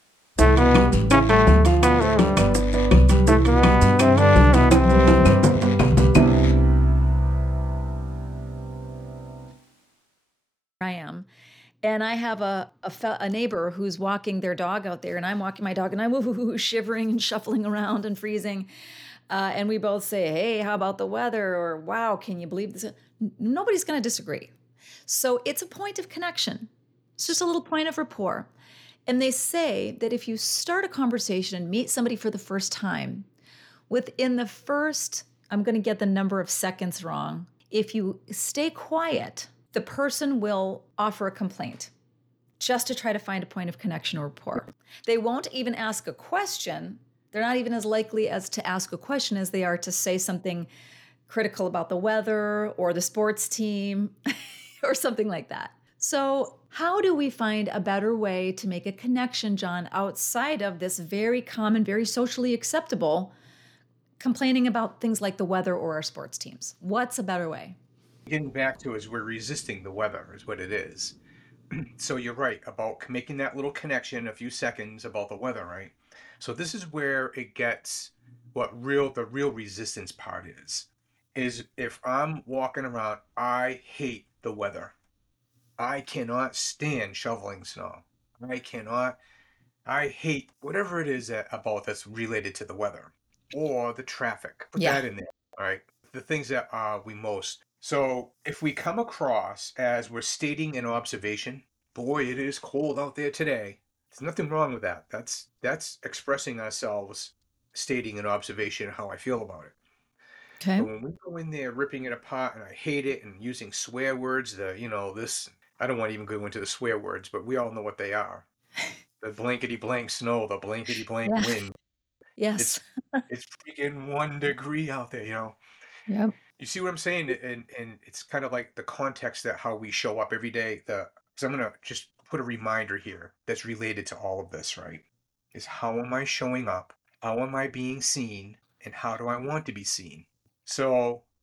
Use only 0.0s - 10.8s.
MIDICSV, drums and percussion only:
0, 0, Header, 1, 2, 480
1, 0, Start_track
1, 0, Key_signature, 0, "major"
1, 0, Tempo, 360360
1, 517, Time_signature, 4, 2, 24, 8
1, 14396, End_track
2, 0, Start_track
2, 0, Title_t, "Drums"
2, 513, Note_on_c, 9, 70, 77
2, 516, Note_on_c, 9, 60, 58
2, 519, Note_on_c, 9, 74, 58
2, 521, Note_on_c, 9, 63, 27
2, 646, Note_off_c, 9, 70, 0
2, 649, Note_off_c, 9, 60, 0
2, 652, Note_off_c, 9, 74, 0
2, 654, Note_off_c, 9, 63, 0
2, 754, Note_on_c, 9, 63, 28
2, 759, Note_on_c, 9, 60, 31
2, 760, Note_on_c, 9, 70, 26
2, 762, Note_on_c, 9, 65, 60
2, 887, Note_off_c, 9, 63, 0
2, 892, Note_off_c, 9, 60, 0
2, 894, Note_off_c, 9, 70, 0
2, 896, Note_off_c, 9, 65, 0
2, 991, Note_on_c, 9, 63, 84
2, 994, Note_on_c, 9, 75, 56
2, 995, Note_on_c, 9, 70, 26
2, 996, Note_on_c, 9, 73, 62
2, 997, Note_on_c, 9, 60, 54
2, 1004, Note_on_c, 9, 65, 82
2, 1124, Note_off_c, 9, 63, 0
2, 1127, Note_off_c, 9, 75, 0
2, 1128, Note_off_c, 9, 70, 0
2, 1130, Note_off_c, 9, 73, 0
2, 1131, Note_off_c, 9, 60, 0
2, 1137, Note_off_c, 9, 65, 0
2, 1227, Note_on_c, 9, 73, 64
2, 1234, Note_on_c, 9, 70, 60
2, 1235, Note_on_c, 9, 63, 31
2, 1360, Note_off_c, 9, 73, 0
2, 1368, Note_off_c, 9, 63, 0
2, 1368, Note_off_c, 9, 70, 0
2, 1469, Note_on_c, 9, 70, 74
2, 1476, Note_on_c, 9, 60, 58
2, 1476, Note_on_c, 9, 74, 64
2, 1476, Note_on_c, 9, 75, 54
2, 1480, Note_on_c, 9, 65, 81
2, 1481, Note_on_c, 9, 63, 31
2, 1603, Note_off_c, 9, 70, 0
2, 1609, Note_off_c, 9, 60, 0
2, 1609, Note_off_c, 9, 74, 0
2, 1609, Note_off_c, 9, 75, 0
2, 1613, Note_off_c, 9, 65, 0
2, 1615, Note_off_c, 9, 63, 0
2, 1716, Note_on_c, 9, 70, 24
2, 1719, Note_on_c, 9, 60, 32
2, 1722, Note_on_c, 9, 65, 62
2, 1724, Note_on_c, 9, 63, 30
2, 1849, Note_off_c, 9, 70, 0
2, 1852, Note_off_c, 9, 60, 0
2, 1855, Note_off_c, 9, 65, 0
2, 1857, Note_off_c, 9, 63, 0
2, 1952, Note_on_c, 9, 63, 69
2, 1955, Note_on_c, 9, 73, 59
2, 1959, Note_on_c, 9, 66, 64
2, 1960, Note_on_c, 9, 70, 25
2, 1961, Note_on_c, 9, 60, 32
2, 1961, Note_on_c, 9, 61, 70
2, 2086, Note_off_c, 9, 63, 0
2, 2089, Note_off_c, 9, 73, 0
2, 2092, Note_off_c, 9, 66, 0
2, 2093, Note_off_c, 9, 70, 0
2, 2094, Note_off_c, 9, 60, 0
2, 2094, Note_off_c, 9, 61, 0
2, 2194, Note_on_c, 9, 65, 55
2, 2197, Note_on_c, 9, 63, 31
2, 2200, Note_on_c, 9, 60, 31
2, 2200, Note_on_c, 9, 70, 63
2, 2201, Note_on_c, 9, 73, 62
2, 2328, Note_off_c, 9, 65, 0
2, 2330, Note_off_c, 9, 63, 0
2, 2333, Note_off_c, 9, 60, 0
2, 2333, Note_off_c, 9, 70, 0
2, 2334, Note_off_c, 9, 73, 0
2, 2435, Note_on_c, 9, 63, 29
2, 2435, Note_on_c, 9, 65, 89
2, 2436, Note_on_c, 9, 75, 55
2, 2437, Note_on_c, 9, 70, 77
2, 2438, Note_on_c, 9, 74, 64
2, 2439, Note_on_c, 9, 60, 61
2, 2568, Note_off_c, 9, 63, 0
2, 2568, Note_off_c, 9, 65, 0
2, 2569, Note_off_c, 9, 75, 0
2, 2570, Note_off_c, 9, 70, 0
2, 2571, Note_off_c, 9, 74, 0
2, 2572, Note_off_c, 9, 60, 0
2, 2677, Note_on_c, 9, 63, 28
2, 2681, Note_on_c, 9, 60, 31
2, 2681, Note_on_c, 9, 70, 26
2, 2810, Note_off_c, 9, 63, 0
2, 2814, Note_off_c, 9, 60, 0
2, 2814, Note_off_c, 9, 70, 0
2, 2913, Note_on_c, 9, 63, 91
2, 2915, Note_on_c, 9, 65, 62
2, 2915, Note_on_c, 9, 70, 28
2, 2916, Note_on_c, 9, 73, 62
2, 2917, Note_on_c, 9, 60, 51
2, 3046, Note_off_c, 9, 63, 0
2, 3048, Note_off_c, 9, 65, 0
2, 3048, Note_off_c, 9, 70, 0
2, 3049, Note_off_c, 9, 73, 0
2, 3050, Note_off_c, 9, 60, 0
2, 3154, Note_on_c, 9, 73, 64
2, 3155, Note_on_c, 9, 70, 67
2, 3157, Note_on_c, 9, 63, 85
2, 3157, Note_on_c, 9, 65, 84
2, 3159, Note_on_c, 9, 75, 60
2, 3288, Note_off_c, 9, 70, 0
2, 3288, Note_off_c, 9, 73, 0
2, 3290, Note_off_c, 9, 63, 0
2, 3290, Note_off_c, 9, 65, 0
2, 3292, Note_off_c, 9, 75, 0
2, 3390, Note_on_c, 9, 70, 76
2, 3394, Note_on_c, 9, 74, 63
2, 3397, Note_on_c, 9, 60, 63
2, 3404, Note_on_c, 9, 63, 33
2, 3523, Note_off_c, 9, 70, 0
2, 3527, Note_off_c, 9, 74, 0
2, 3530, Note_off_c, 9, 60, 0
2, 3538, Note_off_c, 9, 63, 0
2, 3631, Note_on_c, 9, 70, 26
2, 3643, Note_on_c, 9, 60, 33
2, 3644, Note_on_c, 9, 63, 32
2, 3765, Note_off_c, 9, 70, 0
2, 3776, Note_off_c, 9, 60, 0
2, 3777, Note_off_c, 9, 63, 0
2, 3877, Note_on_c, 9, 70, 25
2, 3877, Note_on_c, 9, 73, 57
2, 3878, Note_on_c, 9, 60, 32
2, 3878, Note_on_c, 9, 61, 78
2, 3880, Note_on_c, 9, 65, 77
2, 3881, Note_on_c, 9, 63, 68
2, 3883, Note_on_c, 9, 75, 56
2, 4010, Note_off_c, 9, 70, 0
2, 4010, Note_off_c, 9, 73, 0
2, 4011, Note_off_c, 9, 60, 0
2, 4011, Note_off_c, 9, 61, 0
2, 4013, Note_off_c, 9, 65, 0
2, 4014, Note_off_c, 9, 63, 0
2, 4016, Note_off_c, 9, 75, 0
2, 4114, Note_on_c, 9, 70, 64
2, 4120, Note_on_c, 9, 60, 30
2, 4122, Note_on_c, 9, 65, 57
2, 4124, Note_on_c, 9, 73, 58
2, 4125, Note_on_c, 9, 63, 78
2, 4247, Note_off_c, 9, 70, 0
2, 4253, Note_off_c, 9, 60, 0
2, 4255, Note_off_c, 9, 65, 0
2, 4257, Note_off_c, 9, 73, 0
2, 4258, Note_off_c, 9, 63, 0
2, 4355, Note_on_c, 9, 70, 81
2, 4358, Note_on_c, 9, 74, 63
2, 4364, Note_on_c, 9, 60, 60
2, 4488, Note_off_c, 9, 70, 0
2, 4491, Note_off_c, 9, 74, 0
2, 4497, Note_off_c, 9, 60, 0
2, 4597, Note_on_c, 9, 65, 62
2, 4602, Note_on_c, 9, 70, 26
2, 4604, Note_on_c, 9, 60, 29
2, 4607, Note_on_c, 9, 63, 26
2, 4730, Note_off_c, 9, 65, 0
2, 4736, Note_off_c, 9, 70, 0
2, 4737, Note_off_c, 9, 60, 0
2, 4740, Note_off_c, 9, 63, 0
2, 4837, Note_on_c, 9, 73, 60
2, 4838, Note_on_c, 9, 70, 26
2, 4841, Note_on_c, 9, 63, 88
2, 4841, Note_on_c, 9, 65, 86
2, 4841, Note_on_c, 9, 75, 55
2, 4845, Note_on_c, 9, 60, 52
2, 4970, Note_off_c, 9, 73, 0
2, 4971, Note_off_c, 9, 70, 0
2, 4974, Note_off_c, 9, 63, 0
2, 4974, Note_off_c, 9, 65, 0
2, 4974, Note_off_c, 9, 75, 0
2, 4978, Note_off_c, 9, 60, 0
2, 5080, Note_on_c, 9, 73, 66
2, 5081, Note_on_c, 9, 70, 66
2, 5085, Note_on_c, 9, 63, 31
2, 5213, Note_off_c, 9, 73, 0
2, 5214, Note_off_c, 9, 70, 0
2, 5218, Note_off_c, 9, 63, 0
2, 5318, Note_on_c, 9, 70, 73
2, 5318, Note_on_c, 9, 75, 59
2, 5321, Note_on_c, 9, 65, 84
2, 5327, Note_on_c, 9, 60, 59
2, 5327, Note_on_c, 9, 74, 64
2, 5329, Note_on_c, 9, 63, 33
2, 5451, Note_off_c, 9, 70, 0
2, 5451, Note_off_c, 9, 75, 0
2, 5455, Note_off_c, 9, 65, 0
2, 5460, Note_off_c, 9, 60, 0
2, 5460, Note_off_c, 9, 74, 0
2, 5463, Note_off_c, 9, 63, 0
2, 5560, Note_on_c, 9, 60, 33
2, 5562, Note_on_c, 9, 65, 58
2, 5562, Note_on_c, 9, 70, 26
2, 5567, Note_on_c, 9, 63, 31
2, 5693, Note_off_c, 9, 60, 0
2, 5695, Note_off_c, 9, 70, 0
2, 5696, Note_off_c, 9, 65, 0
2, 5700, Note_off_c, 9, 63, 0
2, 5801, Note_on_c, 9, 70, 26
2, 5803, Note_on_c, 9, 73, 59
2, 5806, Note_on_c, 9, 63, 70
2, 5807, Note_on_c, 9, 60, 34
2, 5807, Note_on_c, 9, 61, 70
2, 5934, Note_off_c, 9, 70, 0
2, 5937, Note_off_c, 9, 73, 0
2, 5940, Note_off_c, 9, 60, 0
2, 5940, Note_off_c, 9, 61, 0
2, 5940, Note_off_c, 9, 63, 0
2, 6039, Note_on_c, 9, 70, 62
2, 6041, Note_on_c, 9, 60, 29
2, 6043, Note_on_c, 9, 73, 61
2, 6044, Note_on_c, 9, 65, 60
2, 6047, Note_on_c, 9, 63, 33
2, 6172, Note_off_c, 9, 70, 0
2, 6174, Note_off_c, 9, 60, 0
2, 6176, Note_off_c, 9, 73, 0
2, 6178, Note_off_c, 9, 65, 0
2, 6180, Note_off_c, 9, 63, 0
2, 6277, Note_on_c, 9, 70, 81
2, 6278, Note_on_c, 9, 60, 61
2, 6281, Note_on_c, 9, 74, 68
2, 6282, Note_on_c, 9, 75, 54
2, 6285, Note_on_c, 9, 65, 86
2, 6287, Note_on_c, 9, 63, 80
2, 6410, Note_off_c, 9, 70, 0
2, 6411, Note_off_c, 9, 60, 0
2, 6414, Note_off_c, 9, 74, 0
2, 6415, Note_off_c, 9, 75, 0
2, 6418, Note_off_c, 9, 65, 0
2, 6420, Note_off_c, 9, 63, 0
2, 6449, Note_on_c, 9, 63, 67
2, 6516, Note_on_c, 9, 60, 30
2, 6522, Note_on_c, 9, 70, 27
2, 6582, Note_off_c, 9, 63, 0
2, 6606, Note_on_c, 9, 63, 66
2, 6649, Note_off_c, 9, 60, 0
2, 6656, Note_off_c, 9, 70, 0
2, 6739, Note_off_c, 9, 63, 0
2, 6757, Note_on_c, 9, 73, 63
2, 6760, Note_on_c, 9, 65, 78
2, 6762, Note_on_c, 9, 60, 51
2, 6764, Note_on_c, 9, 70, 26
2, 6767, Note_on_c, 9, 63, 89
2, 6890, Note_off_c, 9, 73, 0
2, 6894, Note_off_c, 9, 65, 0
2, 6896, Note_off_c, 9, 60, 0
2, 6898, Note_off_c, 9, 70, 0
2, 6900, Note_off_c, 9, 63, 0
2, 6923, Note_on_c, 9, 64, 79
2, 6993, Note_on_c, 9, 60, 78
2, 6993, Note_on_c, 9, 73, 66
2, 7000, Note_on_c, 9, 75, 62
2, 7001, Note_on_c, 9, 70, 65
2, 7004, Note_on_c, 9, 65, 76
2, 7057, Note_off_c, 9, 64, 0
2, 7084, Note_on_c, 9, 64, 76
2, 7126, Note_off_c, 9, 60, 0
2, 7126, Note_off_c, 9, 73, 0
2, 7134, Note_off_c, 9, 70, 0
2, 7134, Note_off_c, 9, 75, 0
2, 7137, Note_off_c, 9, 65, 0
2, 7217, Note_off_c, 9, 64, 0
2, 7230, Note_on_c, 9, 74, 62
2, 7237, Note_on_c, 9, 61, 77
2, 7238, Note_on_c, 9, 70, 73
2, 7243, Note_on_c, 9, 64, 71
2, 7245, Note_on_c, 9, 66, 97
2, 7363, Note_off_c, 9, 74, 0
2, 7370, Note_off_c, 9, 61, 0
2, 7371, Note_off_c, 9, 70, 0
2, 7377, Note_off_c, 9, 64, 0
2, 7378, Note_off_c, 9, 66, 0
2, 7399, Note_on_c, 9, 64, 68
2, 7476, Note_on_c, 9, 70, 28
2, 7486, Note_on_c, 9, 66, 67
2, 7532, Note_off_c, 9, 64, 0
2, 7609, Note_off_c, 9, 70, 0
2, 7619, Note_off_c, 9, 66, 0
2, 7715, Note_on_c, 9, 75, 59
2, 7717, Note_on_c, 9, 73, 58
2, 7718, Note_on_c, 9, 70, 27
2, 7720, Note_on_c, 9, 61, 74
2, 7722, Note_on_c, 9, 66, 94
2, 7724, Note_on_c, 9, 64, 60
2, 7849, Note_off_c, 9, 75, 0
2, 7850, Note_off_c, 9, 73, 0
2, 7852, Note_off_c, 9, 70, 0
2, 7853, Note_off_c, 9, 61, 0
2, 7855, Note_off_c, 9, 66, 0
2, 7857, Note_off_c, 9, 64, 0
2, 7884, Note_on_c, 9, 64, 91
2, 7955, Note_on_c, 9, 61, 78
2, 7955, Note_on_c, 9, 73, 64
2, 7957, Note_on_c, 9, 66, 74
2, 7957, Note_on_c, 9, 70, 62
2, 8017, Note_off_c, 9, 64, 0
2, 8044, Note_on_c, 9, 64, 70
2, 8088, Note_off_c, 9, 61, 0
2, 8088, Note_off_c, 9, 73, 0
2, 8090, Note_off_c, 9, 66, 0
2, 8090, Note_off_c, 9, 70, 0
2, 8177, Note_off_c, 9, 64, 0
2, 8188, Note_on_c, 9, 70, 86
2, 8193, Note_on_c, 9, 75, 84
2, 8196, Note_on_c, 9, 61, 83
2, 8196, Note_on_c, 9, 66, 93
2, 8197, Note_on_c, 9, 74, 85
2, 8202, Note_on_c, 9, 64, 88
2, 8322, Note_off_c, 9, 70, 0
2, 8326, Note_off_c, 9, 75, 0
2, 8329, Note_off_c, 9, 61, 0
2, 8329, Note_off_c, 9, 66, 0
2, 8330, Note_off_c, 9, 74, 0
2, 8336, Note_off_c, 9, 64, 0
2, 14396, End_track
0, 0, End_of_file